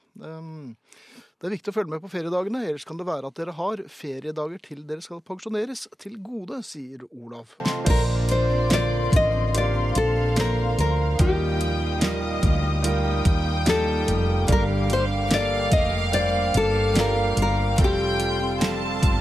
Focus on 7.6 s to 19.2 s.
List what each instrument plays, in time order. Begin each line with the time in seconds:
Already playing: grand piano C3 A3 C4 F4 G4 A4 C5 D5 D#5 F5 G5 A5, steel-string acoustic guitar F3 C4 F4 A4, string section A4 C5 F5 C6, nylon-string guitar A4
7.65 grand piano D#5 C6, snare
7.84 fretless electric bass A#1, grand piano A#2 F3 A#3 D4 F4 C5, steel-string acoustic guitar A#2 D3 F3 C4 D4 A#4, string section A#3 C5 F5 C6, violin section D5, kick, closed hi-hat, crash
7.90 nylon-string guitar A#4
8.28 steel-string acoustic guitar F3 C4 D4 A#4, nylon-string guitar C5, closed hi-hat
8.49 steel-string acoustic guitar F3 C4 D4 A#4
8.69 steel-string acoustic guitar A#2 D3 F3 C4 D4 A#4, grand piano D3 A#3 F4 C5, snare, closed hi-hat
8.74 nylon-string guitar D5
9.11 fretless electric bass A1, steel-string acoustic guitar F3 C4 D4 A#4, kick, closed hi-hat
9.16 nylon-string guitar D#5
9.31 steel-string acoustic guitar F3 C4 D4 A#4
9.53 grand piano A#3 D4 F4 G4, violin section F5, closed hi-hat
9.58 nylon-string guitar D5
9.73 steel-string acoustic guitar F3 C4 D4 A#4
9.95 fretless electric bass A#1, nylon-string guitar A4, closed hi-hat
10.16 steel-string acoustic guitar F3 C4 D4 A#4
10.36 steel-string acoustic guitar A#2 D3 F3 C4 D4 A#4, grand piano A#3 D4 F4 C5, nylon-string guitar A#4, snare, closed hi-hat
10.57 steel-string acoustic guitar F3 C4 D4 A#4
10.78 fretless electric bass D2, steel-string acoustic guitar F3 C4 D4 A#4, nylon-string guitar A#4, closed hi-hat
11.19 fretless electric bass D#2, grand piano A#2 G3 D#4 F4 A#4, steel-string acoustic guitar D#3 F3 A#3 D#4 G4, nylon-string guitar G4, violin section G5, string section G5 D#6, kick, closed hi-hat
11.61 steel-string acoustic guitar F3 A#3 D#4 G4, closed hi-hat
11.80 steel-string acoustic guitar A#3 D#4 G4
12.01 steel-string acoustic guitar D#3 F3 A#3 D#4 G4, grand piano G3 D#4 F4 A#4, violin section D#5, snare, closed hi-hat
12.21 steel-string acoustic guitar A#3 D#4 G4
12.41 fretless electric bass D2, steel-string acoustic guitar F3 A#3 D#4 G4, kick, closed hi-hat
12.63 steel-string acoustic guitar A#3 D#4 G4
12.82 grand piano G3 D#4 F4 A#4, violin section G5, closed hi-hat
13.03 steel-string acoustic guitar A#3 D#4 G4
13.25 fretless electric bass D#2, kick, closed hi-hat
13.44 steel-string acoustic guitar A#3 D#4 G4
13.65 steel-string acoustic guitar D#3 F3 A#3 D#4 G4, grand piano G3 D#4 F4 G4, snare, closed hi-hat
13.69 nylon-string guitar A4
13.85 steel-string acoustic guitar A#3 D#4 G4
14.05 fretless electric bass F1, steel-string acoustic guitar F3 A#3 D#4 G4, closed hi-hat
14.47 fretless electric bass G1, steel-string acoustic guitar G2 D3 G3 A#3 D4 G4, grand piano G2 D3 G3 A#3 D4 A#4, violin section F5, string section D6, kick, closed hi-hat
14.52 nylon-string guitar A#4
14.87 steel-string acoustic guitar G3 A#3 D4 G4, closed hi-hat
14.93 nylon-string guitar C5
15.07 steel-string acoustic guitar G3 A#3 D4 G4
15.27 steel-string acoustic guitar G2 D3 G3 A#3 D4 G4, grand piano G3, closed hi-hat
15.31 grand piano A#3 A4, nylon-string guitar D5, snare
15.69 fretless electric bass F1, steel-string acoustic guitar G3 A#3 D4 G4, kick, closed hi-hat
15.73 nylon-string guitar D#5
15.89 steel-string acoustic guitar G3 A#3 D4 G4
16.12 grand piano G3 A#3 D4 C5, nylon-string guitar D5, closed hi-hat
16.31 steel-string acoustic guitar G3 A#3 D4 G4
16.54 fretless electric bass G1, nylon-string guitar A4, closed hi-hat
16.72 steel-string acoustic guitar G3 A#3 D4 G4
16.92 steel-string acoustic guitar G2 D3 G3 A#3 D4 G4, grand piano G3 A#3 D4 F4, snare, closed hi-hat
17.00 nylon-string guitar A#4
17.13 steel-string acoustic guitar G3 A#3 D4 G4
17.34 fretless electric bass G1, steel-string acoustic guitar G3 A#3 D4 G4, closed hi-hat
17.42 nylon-string guitar A#4
17.76 fretless electric bass F1, grand piano C3 G3 C4 F4 A4, steel-string acoustic guitar F3 A3 C4 F4 G4, string section A4 F5 C6, violin section G5, kick, closed hi-hat
17.84 nylon-string guitar G4
18.18 steel-string acoustic guitar A3 C4 F4 G4, closed hi-hat
18.39 steel-string acoustic guitar C4 F4 G4
18.59 steel-string acoustic guitar F3 A3 C4 F4 G4, grand piano G3 C4 F4 A4, violin section A5, snare, closed hi-hat
19.01 fretless electric bass G1, steel-string acoustic guitar A3 C4 F4 G4, kick, closed hi-hat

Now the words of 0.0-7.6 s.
Um, det er viktig å følge med på feriedagene, ellers kan det være at dere har feriedager til dere skal pensjoneres til gode, sier Olav.